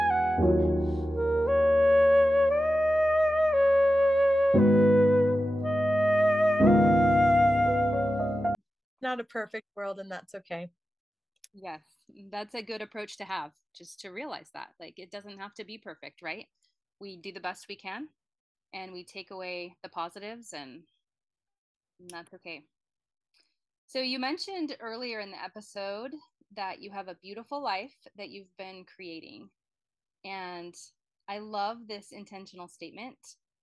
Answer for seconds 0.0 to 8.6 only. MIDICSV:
0, 0, Header, 1, 3, 480
1, 0, Start_track
1, 0, Tempo, 1036269
1, 184, Time_signature, 4, 2, 24, 8
1, 3960, End_track
2, 0, Start_track
2, 0, Title_t, "Clarinet"
2, 0, Program_c, 0, 71
2, 0, Note_on_c, 0, 80, 102
2, 48, Note_on_c, 0, 78, 69
2, 55, Note_off_c, 0, 80, 0
2, 194, Note_off_c, 0, 78, 0
2, 527, Note_on_c, 0, 70, 62
2, 682, Note_on_c, 0, 73, 77
2, 689, Note_off_c, 0, 70, 0
2, 1152, Note_off_c, 0, 73, 0
2, 1160, Note_on_c, 0, 75, 82
2, 1637, Note_on_c, 0, 73, 77
2, 1644, Note_off_c, 0, 75, 0
2, 2125, Note_on_c, 0, 71, 83
2, 2132, Note_off_c, 0, 73, 0
2, 2512, Note_off_c, 0, 71, 0
2, 2606, Note_on_c, 0, 75, 87
2, 3090, Note_on_c, 0, 77, 88
2, 3097, Note_off_c, 0, 75, 0
2, 3882, Note_off_c, 0, 77, 0
2, 3960, End_track
3, 0, Start_track
3, 0, Title_t, "Grand piano"
3, 0, Program_c, 1, 0
3, 0, Control_c, 1, 64, 127
3, 0, Note_on_c, 1, 40, 45
3, 0, Note_on_c, 1, 52, 42
3, 0, Note_on_c, 1, 56, 39
3, 0, Note_on_c, 1, 66, 41
3, 0, Note_on_c, 1, 74, 48
3, 170, Note_off_c, 1, 40, 0
3, 174, Note_on_c, 1, 39, 39
3, 177, Note_off_c, 1, 52, 0
3, 180, Note_on_c, 1, 51, 38
3, 182, Note_off_c, 1, 56, 0
3, 187, Note_on_c, 1, 54, 39
3, 189, Control_c, 1, 64, 0
3, 191, Note_off_c, 1, 66, 0
3, 192, Note_on_c, 1, 65, 40
3, 196, Note_off_c, 1, 74, 0
3, 197, Note_on_c, 1, 73, 49
3, 262, Control_c, 1, 64, 127
3, 2095, Note_off_c, 1, 51, 0
3, 2098, Note_off_c, 1, 39, 0
3, 2102, Note_on_c, 1, 44, 46
3, 2102, Note_on_c, 1, 51, 38
3, 2105, Note_off_c, 1, 54, 0
3, 2105, Note_on_c, 1, 59, 42
3, 2106, Note_on_c, 1, 66, 38
3, 2107, Note_off_c, 1, 65, 0
3, 2108, Control_c, 1, 64, 0
3, 2110, Note_off_c, 1, 73, 0
3, 2110, Note_on_c, 1, 71, 47
3, 2200, Control_c, 1, 64, 127
3, 3052, Note_off_c, 1, 44, 0
3, 3054, Note_on_c, 1, 37, 48
3, 3055, Note_off_c, 1, 51, 0
3, 3059, Note_on_c, 1, 44, 43
3, 3060, Note_off_c, 1, 59, 0
3, 3062, Note_on_c, 1, 51, 44
3, 3065, Note_off_c, 1, 66, 0
3, 3067, Note_off_c, 1, 71, 0
3, 3067, Note_on_c, 1, 59, 41
3, 3069, Control_c, 1, 64, 0
3, 3072, Note_on_c, 1, 65, 42
3, 3078, Note_on_c, 1, 70, 46
3, 3139, Control_c, 1, 64, 127
3, 3546, Note_on_c, 1, 71, 39
3, 3671, Note_on_c, 1, 73, 42
3, 3772, Note_off_c, 1, 71, 0
3, 3794, Note_on_c, 1, 75, 39
3, 3875, Note_off_c, 1, 73, 0
3, 3911, Note_on_c, 1, 77, 46
3, 3938, Note_off_c, 1, 75, 0
3, 3960, Note_off_c, 1, 37, 0
3, 3960, Note_off_c, 1, 44, 0
3, 3960, Note_off_c, 1, 51, 0
3, 3960, Note_off_c, 1, 59, 0
3, 3960, Note_off_c, 1, 65, 0
3, 3960, Note_off_c, 1, 70, 0
3, 3960, Note_off_c, 1, 77, 0
3, 3960, End_track
0, 0, End_of_file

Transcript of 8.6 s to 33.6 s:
not a perfect world and that's okay. Yes. That's a good approach to have just to realize that like it doesn't have to be perfect right? We do the best we can and we take away the positives and that's okay. So you mentioned earlier in the episode that you have a beautiful life that you've been creating. And I love this intentional statement.